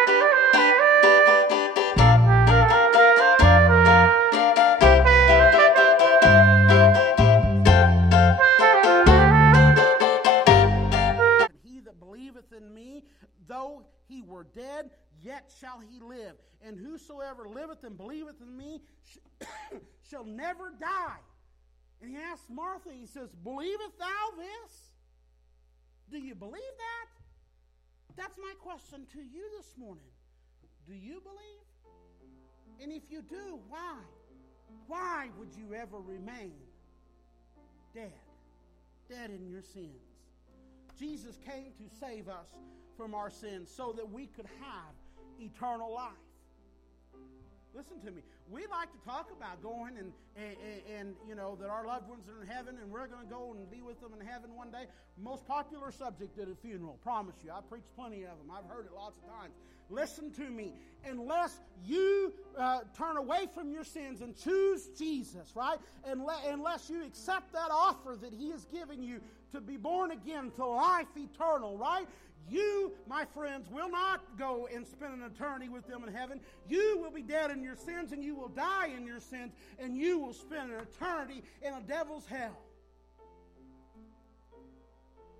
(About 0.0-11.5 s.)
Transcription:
0.07 D4 G4 B4 D5
0.21 D5
0.32 C5
0.53 D4 G4 B4 D5
0.58 B4
0.80 D5
1.03 D4 G4 B4 D5
1.26 D4 G4 B4 D5
1.50 D4 G4 B4 D5
1.76 D4 G4 B4 D5
1.96 A#1 D4 A4 A#4 D5 F5
2.27 G4
2.47 D4 A#4 D5 F5
2.62 A4
2.68 D4 A#4 D5 F5
2.74 A#4
2.93 D4 A#4 D5 F5
2.97 A#4
3.16 D4 A#4 D5 F5
3.20 C5
3.39 F2 D4 A#4 D5 F5
3.69 A#4
3.85 D4 A#4 D5 F5
4.32 D4 A#4 D5 F5
4.56 D4 A#4 D5 F5
4.81 C2 E4 G4 C5 E5
5.05 B4
5.28 E4 G4 C5 E5
5.40 C5
5.52 E4 G4 C5 E5
5.58 D5
5.75 E4 G4 C5 E5
5.98 E4 G4 C5 E5
6.22 G2 E4 G4 C5 E5
6.68 E4 G4 C5 E5
6.94 E4 G4 C5 E5
7.17 A2 E4 G4 C5 E5
7.43 G2
7.65 F2 A4 C5 F5 G5
8.11 A4 C5 F5 G5
8.40 C5
8.59 A4 C5 F5 G5
8.74 G4
8.83 F4 A4 C5 F5 G5
9.06 D2 F#4 A4 C5 D5 F#5
9.18 G4
9.31 A4
9.53 A4 C5 D5 F#5
9.76 A4 C5 D5 F#5
10.00 A4 C5 D5 F#5
10.24 A4 C5 D5 F#5
10.46 G1 G4 A#4 D5 F5
10.92 G4 A#4 D5 F5
11.19 A#4
11.39 G4 A4 A#4 D5 F5

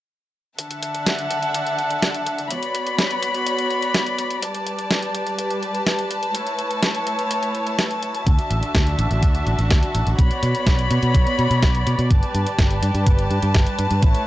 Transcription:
0.58 D3 D4 E5 F#5 A5, closed hi-hat
0.71 closed hi-hat
0.82 closed hi-hat
0.95 closed hi-hat
1.06 snare, closed hi-hat
1.19 closed hi-hat
1.30 closed hi-hat
1.43 closed hi-hat
1.54 closed hi-hat
1.67 closed hi-hat
1.79 closed hi-hat
1.90 closed hi-hat
2.02 snare, closed hi-hat
2.14 closed hi-hat
2.26 closed hi-hat
2.38 closed hi-hat
2.50 B3 F#4 C#5 D5 B5, closed hi-hat
2.63 closed hi-hat
2.75 closed hi-hat
2.87 closed hi-hat
2.98 snare, closed hi-hat
3.11 closed hi-hat
3.23 closed hi-hat
3.35 closed hi-hat
3.47 closed hi-hat
3.59 closed hi-hat
3.71 closed hi-hat
3.83 closed hi-hat
3.95 snare, closed hi-hat
4.06 closed hi-hat
4.19 closed hi-hat
4.31 closed hi-hat
4.43 G3 G4 B4 A5, closed hi-hat
4.55 closed hi-hat
4.67 closed hi-hat
4.79 closed hi-hat
4.91 snare, closed hi-hat
5.03 closed hi-hat
5.15 closed hi-hat
5.27 closed hi-hat
5.39 closed hi-hat
5.50 closed hi-hat
5.63 closed hi-hat
5.75 closed hi-hat
5.87 snare, closed hi-hat
5.99 closed hi-hat
6.11 closed hi-hat
6.23 closed hi-hat
6.34 A3 E4 C#5, closed hi-hat
6.47 closed hi-hat
6.59 closed hi-hat
6.71 closed hi-hat
6.83 snare, closed hi-hat
6.95 closed hi-hat
7.07 closed hi-hat
7.19 closed hi-hat
7.31 closed hi-hat
7.43 closed hi-hat
7.55 closed hi-hat
7.67 closed hi-hat
7.79 snare, closed hi-hat
7.91 closed hi-hat
8.03 closed hi-hat
8.15 closed hi-hat
8.27 D2 D3 D4 F#4 E5, kick, closed hi-hat
8.39 closed hi-hat
8.50 A1, closed hi-hat
8.63 closed hi-hat
8.75 D2, kick, snare, closed hi-hat
8.87 closed hi-hat
8.98 A1, closed hi-hat
9.11 A1, closed hi-hat
9.23 D2, kick, closed hi-hat
9.35 closed hi-hat
9.46 A1, closed hi-hat
9.58 A1, closed hi-hat
9.70 D2, kick, snare, closed hi-hat
9.83 closed hi-hat
9.95 A1, closed hi-hat
10.07 A1, closed hi-hat
10.18 B1 B3 C#5 D5 B5, kick, closed hi-hat
10.31 closed hi-hat
10.43 B2, closed hi-hat
10.55 closed hi-hat
10.67 B1, kick, snare, closed hi-hat
10.79 closed hi-hat
10.90 B2, closed hi-hat
11.03 B2, closed hi-hat
11.14 B1, kick, closed hi-hat
11.27 closed hi-hat
11.39 B2, closed hi-hat
11.51 B2, closed hi-hat
11.63 B1, kick, snare, closed hi-hat
11.75 closed hi-hat
11.87 B2, closed hi-hat
11.98 B2, closed hi-hat
12.10 G1 G3 G4 B4 A5, kick, closed hi-hat
12.23 closed hi-hat
12.34 G2, closed hi-hat
12.47 closed hi-hat
12.59 G1, kick, snare, closed hi-hat
12.71 closed hi-hat
12.82 G2, closed hi-hat
12.94 G2, closed hi-hat
13.06 G1, kick, closed hi-hat
13.19 closed hi-hat
13.30 G2, closed hi-hat
13.42 G2, closed hi-hat
13.54 G1, kick, snare, closed hi-hat
13.66 closed hi-hat
13.79 G2, closed hi-hat
13.91 G2, closed hi-hat
14.02 A1 A3 E4 C#5, kick, closed hi-hat
14.15 closed hi-hat

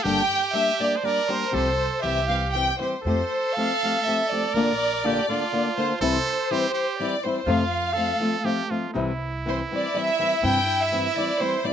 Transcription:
0.03 G1 G2 D3 G3 A#3 D4 G4 G5
0.53 G3 A#3 D4 G4 E5
0.80 G3 A#3 D4 G4 D5
0.97 C5
1.03 G3 A#3 D4 G4 A#4 D5
1.29 G3 A#3 D4 G4 C5
1.51 C2 C3 F3 G3 C4 G4 A4
2.02 C2 E3 G3 C4 G4 E5
2.28 E3 G3 C4 G4 F5
2.51 E3 G3 C4 G5
2.56 G4
2.79 E3 G3 C4 G4 C5
3.02 F2 A4 C5
3.07 F3 A3 C4 G4
3.52 F5
3.57 F3 A3 C4 G4
3.83 F3 A3 C4 G4
4.03 F3 E5
4.07 A3 C4 G4
4.30 F3 A3 C4 G4 D5
4.54 A#1 A#2 D3 A#3 D4 F4 A#4
5.04 D3 A#3 D4 F4 G4
5.28 D3 A#3 D4 F4
5.52 D3 A#3 D4 F4
5.77 D3 A#3 D4 F4 C5
5.99 C2 C3 E3 G3 C4 E4 A4 C5
6.51 E3 G3 C4 E4 G4
6.74 G4
6.99 E3 G3 C4 E4 D5
7.24 E3 G3 C4 E4 C5
7.46 F2 C3 F3 A3 C4 F4 F5
7.93 F3 A4
7.97 A3 C4 F4
8.20 F3 A3 C4 F4
8.44 F3 A3 C4 F4 G4
8.71 F3 A3 C4 F4
8.94 C2 C3 E3 G3 C4 E4
9.46 E3 G3 C4 E4 C5
9.71 E3 G3 C4 E4 D5
9.94 E3 G3 C4 E4 E5
10.19 E3 G3 C4 E4
10.43 G2 C3 E3 G3 C4 E4 G5
10.81 E5
10.92 E3 G3 C4 E4
11.16 E3 G3 C4 E4 D5
11.39 E3 G3 C4 E4 C5
11.64 E3 G3 C4 E4 D5

